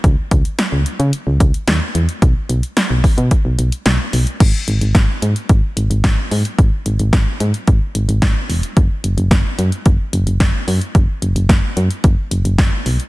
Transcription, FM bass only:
X:1
M:4/4
L:1/16
Q:1/4=110
K:F#dor
V:1 name="FM bass" clef=bass
C,, z C,, z2 C,, z C, z C,, C,, z D,, z E,, z | B,,, z B,,, z2 B,,, z B,, z B,,, B,,, z B,,, z B,,, z | G,,, z G,,, G,,, G,,, z G,, z G,,, z G,,, G,,, G,,, z G,, z | G,,, z G,,, G,,, G,,, z G,, z G,,, z G,,, G,,, G,,, z E,,, z |
F,,, z F,,, F,,, F,,, z F,, z F,,, z F,,, F,,, F,,, z F,, z | F,,, z F,,, F,,, F,,, z F,, z F,,, z F,,, F,,, F,,, z B,,, z |]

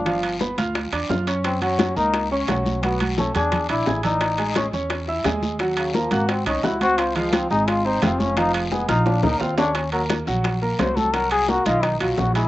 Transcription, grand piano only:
X:1
M:4/4
L:1/8
Q:1/4=173
K:Ebdor
V:1 name="Grand piano"
[F,Ff]2 [=B,=B=b] [Fff']2 [=D=d=d'] [Fff'] [_D_d_d']- | [Ddd'] [G,Gg]2 [B,Bb]2 [Ddd'] [G,Gg]2 | [G,Gg]2 [=A,=A=a] [_A_aa']2 [=D=d=d'] [^G^g^g'] [=E,d=e']- | [=E,=d=e'] [^G,^G^g]2 [^C^c^c']2 [=E=ee'] [G,Gg]2 |
[G,Gg]2 [B,Bb] [Ggg']2 [Eee'] [Ggg'] [Ccc']- | [Ccc'] [F,Ff]2 [A,Aa]2 [Ccc'] [F,Ff]2 | [F,Ff]2 [A,Aa] [Fff']2 [B,Bb] [Fff'] [Ddd'] | z [B,Bb]2 [G,Gg]2 [B,Bb] [G,Gg]2 |
[G,Gg]2 [B,Bb] [E,Ee]2 [G,Gg]2 [A,Aa] |]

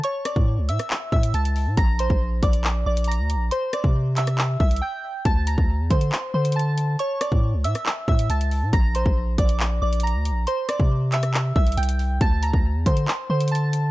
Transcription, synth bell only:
X:1
M:4/4
L:1/8
Q:1/4=138
K:Cmix
V:1 name="Synth bell"
[^c^c'] [dd'] z [ee']2 [ee'] [aa']2 | [bb'] [cc'] z [dd']2 [dd'] [bb']2 | [cc'] [dd'] z [ee']2 [ee'] [gg']2 | [aa'] [bb'] z [cc']2 [cc'] [aa']2 |
[^c^c'] [dd'] z [ee']2 [ee'] [aa']2 | [bb'] [cc'] z [dd']2 [dd'] [bb']2 | [cc'] [dd'] z [ee']2 [ee'] [gg']2 | [aa'] [bb'] z [cc']2 [cc'] [aa']2 |]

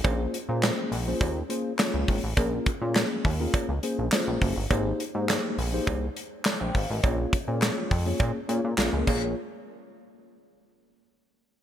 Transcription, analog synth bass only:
X:1
M:4/4
L:1/16
Q:1/4=103
K:Bbdor
V:1 name="Analog synth bass" clef=bass
B,,,2 z B,,2 z B,,,2 E,,2 z3 D,, A,,, =A,,, | B,,,2 z B,,2 z E,,2 z D,, z B,,, z B,,, _G,,, =G,,, | A,,,2 z A,,2 z B,,,2 C,,2 z3 B,,, A,,, =A,,, | B,,,2 z B,,2 z F,,2 B,, z B,, B,, B,,, D,, B,,,2 |
z16 |]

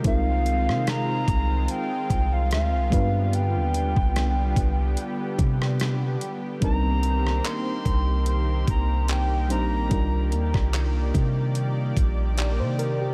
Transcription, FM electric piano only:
X:1
M:4/4
L:1/16
Q:"Swing 16ths" 1/4=73
K:Cm
V:1 name="FM electric piano"
[A,CEFB]12- [A,CEFB]2 [G,=B,DF=B]2- | [G,=B,DF=B]12- [G,B,DFB]2 z2 | [G,CDEB]12- [G,CDEB]2 [G,CDEc]2 | [G,DEFB]12 d c B G |]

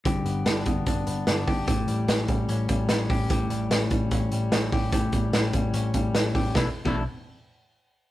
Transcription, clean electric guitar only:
X:1
M:4/4
L:1/16
Q:1/4=148
K:Amix
V:1 name="Clean electric guitar"
[G,,G]2 B,2 D2 B,2 D2 B,2 D2 G2 | [A,,G]2 G,2 C2 G,2 C2 G,2 B, C G2 | [A,,G]2 G,2 C2 G,2 C2 G,2 C2 G2 | [A,,G]2 G,2 C2 G,2 C2 G,2 C2 G2 |
[B,,E,A,DE] z2 [B,,E,A,DE]2 z8 z3 |]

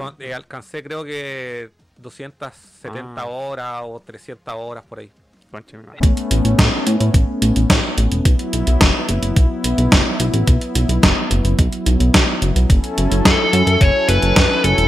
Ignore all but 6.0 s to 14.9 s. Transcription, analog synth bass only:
X:1
M:4/4
L:1/16
Q:1/4=108
K:Bmix
V:1 name="Analog synth bass" clef=bass
A,,, z A,,, A,,, A,, z A,, A,, A,,, z A,,, A,,, A,, z A,,, E,,, | B,,, z B,,, B,,, F,,, z F,,, F,,, B,,, z B,,, B,,, F,,, z B,,, A,,, | B,,, z B,,, B,,, F,,, z F,,, F,,, B,,, z B,,, B,,, B,,, z F,,, B,,, | F,,, z F,,, F,,, F,, z F,, F,, F,,, z F,,, F,,, F,, z F,,, E,,, |]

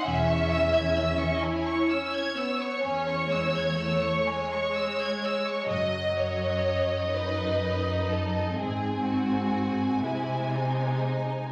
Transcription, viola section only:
X:1
M:12/8
L:1/8
Q:3/8=42
K:C#m
V:1 name="Viola section"
C3 E C B, C G, A, G,3 | F,3 D3 ^B,3 G,3 |]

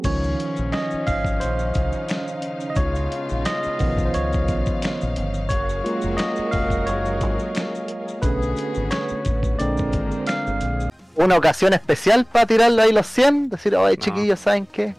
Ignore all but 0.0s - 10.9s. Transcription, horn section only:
X:1
M:4/4
L:1/8
Q:"Swing 16ths" 1/4=88
K:Db
V:1 name="Horn section"
[A,,F,D]6- [A,,F,D] z | [_C,A,F]6- [C,A,F] z | [D,B,G]6- [D,B,G] z | [=D,_CA]3 z [F,=DB]3 z |]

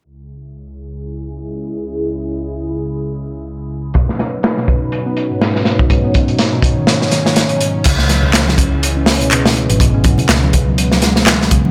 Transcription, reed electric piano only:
X:1
M:4/4
L:1/16
Q:"Swing 16ths" 1/4=123
K:C#m
V:1 name="Reed electric piano" clef=bass
z16 | z16 | B,, z4 B,, z3 B, z G,, G,, z3 | G,, B, z B,, z B,, z D, z2 D, z2 B,, G,, z |
C, z4 C, z3 C z B,, B,, z3 | B,, C z C, z C, z F, z2 G, z3 C, z |]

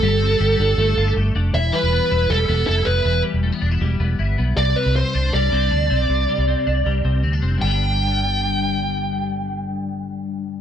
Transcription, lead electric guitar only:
X:1
M:4/4
L:1/8
Q:1/4=158
K:G
V:1 name="Lead electric guitar"
A6 z2 | e B3 A2 A B- | B z6 z | d B c2 d4- |
d6 z2 | g8- | g8 |]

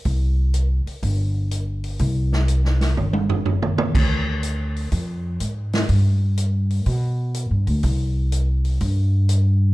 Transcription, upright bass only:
X:1
M:4/4
L:1/8
Q:"Swing" 1/4=123
K:Gdor
V:1 name="Upright bass" clef=bass
C,,3 z G,,,4 | C,,4 G,,,3 z | D,,4 F,,2 _A,,2 | G,,4 =B,,2- (3B,, G,, D,, |
C,,4 G,,4 |]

